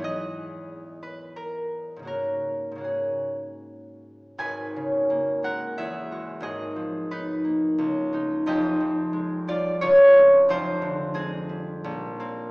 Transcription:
0.00 2.07 E2 medium
0.00 2.08 E3 soft
0.00 3.89 B3 soft
0.00 2.83 G#4 soft
0.04 3.94 D#5 loud
1.03 4.39 B4 medium
1.36 2.06 A#4 medium
1.96 2.70 G#2 soft
1.96 2.74 C#3 soft
2.03 2.77 A#3 soft
2.03 2.80 F#4 soft
2.07 5.44 A#4 medium
2.72 4.38 G#2 soft
2.72 4.40 C#3 soft
2.78 5.09 A#3 soft
2.78 6.11 F#4 soft
2.84 5.78 G#4 soft
4.38 5.81 G#1 medium
4.38 5.82 G#2 medium
4.38 7.10 B4 medium
4.38 8.29 G#5 loud
4.76 5.82 C#3 soft
5.10 5.82 A#3 medium
5.43 6.02 G#3 soft
5.43 5.82 A#4 medium
5.43 6.49 F#5 medium
5.78 6.49 E2 medium
5.78 6.42 G#4 medium
5.78 6.48 E5 medium
6.11 8.12 G#3 soft
6.11 6.49 F#4 medium
6.40 7.81 G#1 medium
6.40 7.82 G#2 medium
6.40 10.33 G#4 medium
6.40 8.46 D#5 medium
6.76 7.82 F3 medium
7.11 8.49 B3 medium
7.11 8.13 D#4 medium
7.11 8.49 B4 medium
7.45 8.03 A#3 soft
7.78 8.49 C#2 medium
8.13 9.12 G#3 soft
8.13 10.50 D#4 medium
8.46 9.83 F1 medium
8.46 9.83 F2 medium
8.46 9.84 G4 medium
8.46 10.50 D#5 loud
8.81 12.51 F3 medium
9.13 10.13 G#3 medium
9.48 10.04 G3 soft
9.48 9.81 F4 medium
9.48 10.04 D5 loud
9.81 10.51 C#2 medium
9.81 10.49 F4 medium
9.81 10.51 C#5 loud
10.14 11.13 G#3 medium
10.14 11.14 C4 medium
10.49 11.86 F1 medium
10.49 11.86 F2 medium
10.49 12.51 F4 medium
10.49 12.51 C5 loud
10.82 11.86 D3 medium
11.14 12.51 G#3 medium
11.14 12.19 C4 medium
11.14 12.51 G#4 medium
11.49 12.08 G3 soft
11.84 12.51 A#1 medium
12.20 12.51 A#3 medium
12.20 12.51 C4 medium

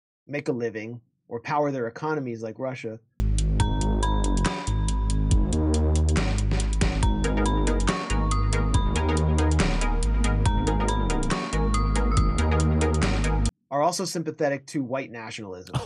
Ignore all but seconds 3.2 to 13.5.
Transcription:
3.20 3.58 G#1 loud
3.38 closed hi-hat medium
3.60 4.20 G#1 loud
3.60 4.00 A#5 loud
3.60 kick loud
3.60 closed hi-hat medium
3.81 closed hi-hat medium
4.03 4.43 B5 loud
4.03 closed hi-hat medium
4.20 4.44 G1 loud
4.24 closed hi-hat medium
4.37 closed hi-hat soft
4.45 6.56 B5 loud
4.45 snare loud
4.45 clap medium
4.45 closed hi-hat medium
4.67 5.51 G#1 loud
4.67 closed hi-hat medium
4.88 closed hi-hat medium
5.10 closed hi-hat medium
5.31 kick loud
5.31 closed hi-hat medium
5.53 6.16 D#2 loud
5.53 closed hi-hat medium
5.74 closed hi-hat medium
5.96 closed hi-hat medium
6.09 closed hi-hat soft
6.17 6.80 G#1 loud
6.17 snare loud
6.17 clap medium
6.17 closed hi-hat medium
6.38 closed hi-hat medium
6.51 snare soft
6.60 closed hi-hat medium
6.73 closed hi-hat soft
6.81 7.01 G#1 loud
6.81 kick medium
6.81 snare loud
6.81 closed hi-hat medium
7.03 7.63 G#1 loud
7.03 13.49 A#3 medium
7.03 7.47 A#5 medium
7.03 kick loud
7.03 closed hi-hat medium
7.24 7.34 B3 medium
7.24 7.34 D#4 medium
7.24 7.34 G#4 medium
7.24 7.34 A#4 medium
7.24 closed hi-hat medium
7.37 7.44 B3 medium
7.37 7.44 D#4 medium
7.37 7.44 G#4 medium
7.37 7.44 A#4 medium
7.46 7.85 B5 medium
7.46 closed hi-hat medium
7.63 7.87 G1 loud
7.67 7.78 B3 medium
7.67 7.78 D#4 medium
7.67 7.78 G#4 medium
7.67 7.78 A#4 medium
7.67 closed hi-hat medium
7.80 closed hi-hat soft
7.88 8.33 C#6 loud
7.88 snare loud
7.88 clap medium
7.88 closed hi-hat medium
8.10 8.94 G#1 loud
8.10 8.21 B3 medium
8.10 8.21 D#4 medium
8.10 8.21 G#4 medium
8.10 8.21 A#4 medium
8.10 closed hi-hat medium
8.31 8.71 D#6 loud
8.31 closed hi-hat medium
8.53 8.64 B3 medium
8.53 8.64 D#4 medium
8.53 8.64 G#4 medium
8.53 8.64 A#4 medium
8.53 closed hi-hat medium
8.74 9.99 B5 medium
8.74 kick loud
8.74 closed hi-hat medium
8.95 9.58 D#2 loud
8.95 9.05 B3 medium
8.95 9.05 D#4 medium
8.95 9.05 G#4 medium
8.95 9.05 A#4 medium
8.95 closed hi-hat medium
9.09 9.16 B3 medium
9.09 9.16 D#4 medium
9.09 9.16 G#4 medium
9.09 9.16 A#4 medium
9.17 closed hi-hat medium
9.38 9.49 B3 medium
9.38 9.49 D#4 medium
9.38 9.49 G#4 medium
9.38 9.49 A#4 medium
9.38 closed hi-hat medium
9.51 closed hi-hat soft
9.60 10.01 D#1 loud
9.60 snare loud
9.60 clap medium
9.60 closed hi-hat medium
9.81 9.92 B3 medium
9.81 9.92 D#4 medium
9.81 9.92 G#4 medium
9.81 9.92 A#4 medium
9.81 closed hi-hat medium
10.03 10.44 G#1 loud
10.03 closed hi-hat medium
10.24 10.35 B3 medium
10.24 10.35 D#4 medium
10.24 10.35 G#4 medium
10.24 10.35 A#4 medium
10.24 closed hi-hat medium
10.45 11.30 G#1 medium
10.45 10.90 A#5 medium
10.45 kick loud
10.45 closed hi-hat medium
10.67 10.77 B3 medium
10.67 10.77 D#4 medium
10.67 10.77 G#4 medium
10.67 10.77 A#4 medium
10.67 closed hi-hat soft
10.80 10.87 B3 medium
10.80 10.87 D#4 medium
10.80 10.87 G#4 medium
10.80 10.87 A#4 medium
10.88 11.28 B5 medium
10.88 closed hi-hat medium
11.10 11.21 B3 medium
11.10 11.21 D#4 medium
11.10 11.21 G#4 medium
11.10 11.21 A#4 medium
11.10 closed hi-hat medium
11.23 closed hi-hat soft
11.31 11.75 C#6 loud
11.31 snare loud
11.31 clap medium
11.31 closed hi-hat medium
11.53 12.37 G#1 loud
11.53 11.64 B3 medium
11.53 11.64 D#4 medium
11.53 11.64 G#4 medium
11.53 11.64 A#4 medium
11.53 closed hi-hat medium
11.74 12.13 D#6 loud
11.74 closed hi-hat medium
11.95 12.07 B3 medium
11.95 12.07 D#4 medium
11.95 12.07 G#4 medium
11.95 12.07 A#4 medium
11.95 closed hi-hat medium
12.12 12.17 E6 medium
12.17 12.99 D#6 loud
12.17 kick loud
12.17 closed hi-hat medium
12.38 13.01 D#2 loud
12.38 12.48 B3 medium
12.38 12.48 D#4 medium
12.38 12.48 G#4 medium
12.38 12.48 A#4 medium
12.38 closed hi-hat medium
12.51 12.58 B3 medium
12.51 12.58 D#4 medium
12.51 12.58 G#4 medium
12.51 12.58 A#4 medium
12.60 closed hi-hat medium
12.81 12.92 B3 medium
12.81 12.92 D#4 medium
12.81 12.92 G#4 medium
12.81 12.92 A#4 medium
12.81 closed hi-hat medium
12.94 closed hi-hat soft
13.03 13.49 G#1 loud
13.03 snare loud
13.03 clap medium
13.03 closed hi-hat medium
13.24 13.35 B3 medium
13.24 13.35 D#4 medium
13.24 13.35 G#4 medium
13.24 13.35 A#4 medium
13.24 closed hi-hat medium
13.46 closed hi-hat medium

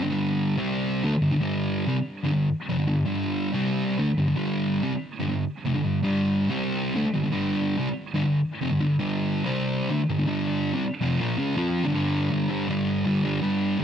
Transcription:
0.02 0.10 G2 medium
0.02 0.11 D3 loud
0.12 0.57 G2 medium
0.12 0.57 D3 loud
0.12 0.56 G3 loud
0.57 1.03 C3 loud
0.57 1.03 G3 loud
0.57 1.03 C4 medium
1.04 1.12 D3 loud
1.04 1.13 A3 medium
1.13 muted distorted electric guitar stroke medium
1.22 1.30 G2 medium
1.22 1.31 D3 medium
1.31 1.39 G2 medium
1.31 1.40 D3 medium
1.40 1.86 G2 medium
1.40 1.86 D3 medium
1.40 1.86 G3 loud
1.87 1.95 C3 medium
1.87 1.96 G3 loud
1.97 muted distorted electric guitar stroke medium
2.23 2.32 G2 medium
2.23 2.32 D3 loud
2.33 2.48 G2 medium
2.33 2.48 D3 medium
2.69 2.78 F2 loud
2.69 2.79 C3 loud
2.79 2.86 G2 medium
2.79 2.87 D3 medium
2.88 3.03 G2 medium
2.88 3.03 D3 medium
3.05 3.52 G2 loud
3.05 3.52 D3 loud
3.05 3.53 G3 loud
3.53 3.98 C3 medium
3.53 3.99 G3 loud
3.53 4.00 C4 loud
3.99 4.08 D3 medium
3.99 4.08 A3 loud
4.08 muted distorted electric guitar stroke medium
4.18 4.26 G2 medium
4.18 4.27 D3 medium
4.27 4.35 G2 medium
4.27 4.36 D3 medium
4.36 4.82 G2 medium
4.36 4.82 D3 loud
4.36 4.83 G3 medium
4.83 4.92 C3 loud
4.83 4.92 G3 loud
4.92 muted distorted electric guitar stroke medium
5.20 5.27 G2 loud
5.20 5.27 D3 loud
5.28 5.44 G2 medium
5.28 5.44 D3 medium
5.66 5.75 F2 medium
5.66 5.75 C3 loud
5.75 5.84 G2 medium
5.75 5.84 D3 medium
5.85 6.00 G2 medium
5.85 6.00 D3 medium
6.04 6.49 G2 medium
6.04 6.48 D3 loud
6.04 6.49 G3 loud
6.49 6.95 C3 medium
6.49 6.96 G3 loud
6.49 6.96 C4 loud
6.95 7.04 D3 medium
6.95 7.05 A3 loud
7.04 muted distorted electric guitar stroke medium
7.13 7.21 G2 medium
7.13 7.22 D3 medium
7.23 7.30 G2 medium
7.23 7.31 D3 medium
7.31 7.78 G2 loud
7.31 7.77 D3 medium
7.31 7.78 G3 medium
7.78 7.87 C3 loud
7.78 7.88 G3 loud
7.88 muted distorted electric guitar stroke medium
8.14 8.23 G2 medium
8.14 8.23 D3 loud
8.24 8.40 G2 medium
8.24 8.40 D3 medium
8.61 8.71 F2 medium
8.61 8.71 C3 loud
8.71 8.79 G2 medium
8.71 8.80 D3 medium
8.81 8.96 G2 medium
8.81 8.96 D3 medium
8.99 9.45 G2 medium
8.99 9.44 D3 loud
8.99 9.45 G3 loud
9.44 9.90 C3 loud
9.44 9.91 G3 loud
9.44 9.91 C4 loud
9.90 10.00 D3 loud
9.90 10.00 A3 medium
10.00 muted distorted electric guitar stroke medium
10.10 10.17 G2 medium
10.10 10.18 D3 medium
10.18 10.25 G2 medium
10.18 10.26 D3 medium
10.26 10.73 G2 medium
10.26 10.73 D3 loud
10.26 10.74 G3 loud
10.74 10.83 C3 loud
10.74 10.84 G3 loud
10.83 muted distorted electric guitar stroke medium
11.01 11.19 F2 loud
11.01 11.19 C3 loud
11.01 11.20 F3 loud
11.20 11.37 A#2 loud
11.20 11.38 F3 loud
11.20 11.38 A#3 loud
11.37 11.56 C#3 medium
11.37 11.56 G#3 loud
11.37 11.57 C#4 loud
11.56 11.84 F3 loud
11.56 11.84 C4 loud
11.56 11.85 F4 loud
11.84 11.93 G2 loud
11.84 11.93 D3 loud
11.94 12.30 G2 loud
11.94 12.31 D3 loud
11.94 12.32 G3 loud
12.30 12.47 G2 medium
12.30 12.48 D3 loud
12.30 12.49 G3 loud
12.49 12.67 G2 medium
12.49 12.67 D3 medium
12.49 12.68 G3 medium
12.68 13.04 G2 loud
12.68 13.05 D3 medium
12.68 13.06 G3 loud
13.05 13.22 G2 medium
13.05 13.23 D3 medium
13.05 13.24 G3 loud
13.23 13.40 G2 medium
13.23 13.41 D3 medium
13.23 13.42 G3 medium
13.41 13.78 G2 loud
13.41 13.78 D3 loud
13.41 13.79 G3 loud
13.79 13.84 G2 medium
13.79 13.84 D3 medium
13.79 13.84 G3 loud

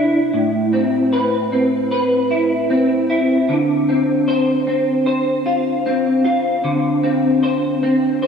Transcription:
0.00 0.33 C3 medium
0.00 0.41 D4 medium
0.00 2.30 E4 medium
0.00 1.12 C5 medium
0.33 3.49 A2 medium
0.73 1.52 C4 medium
1.13 1.90 B4 medium
1.52 2.70 C4 medium
1.91 3.57 B4 medium
2.31 3.08 E4 medium
2.70 3.88 C4 medium
3.10 3.57 E4 medium
3.49 6.64 D3 medium
3.89 4.67 C4 medium
4.28 5.06 C5 medium
4.67 5.86 C4 medium
5.06 7.43 C5 medium
5.46 6.23 F4 medium
5.86 7.03 C4 medium
6.24 8.27 F4 medium
6.64 8.27 D3 medium
7.03 7.83 C4 soft
7.43 8.22 C5 medium
7.83 8.27 C4 medium
8.22 8.27 C5 medium

